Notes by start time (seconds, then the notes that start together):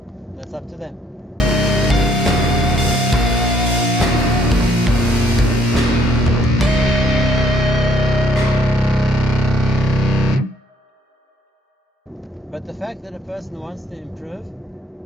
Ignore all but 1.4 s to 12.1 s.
Already playing: C2 G2 C3
1.40 G1 G2 C3 D#5
1.90 F5, kick, open hi-hat
2.25 D#1, snare, open hi-hat
2.78 F5, open hi-hat
3.12 A#1 A#2 F3 A#3, kick, open hi-hat
3.65 open hi-hat
4.00 D1, snare, open hi-hat
4.52 A#2 F3 A#3, kick, open hi-hat
4.86 F1 A#2 F3 A#3, kick, open hi-hat
5.39 kick, open hi-hat
5.74 D1, snare
6.26 mid tom
6.44 floor tom
6.59 C1 C2 G2 C3 D#5, kick, crash
8.36 cross-stick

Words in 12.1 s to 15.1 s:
But the fact that a person wants to improve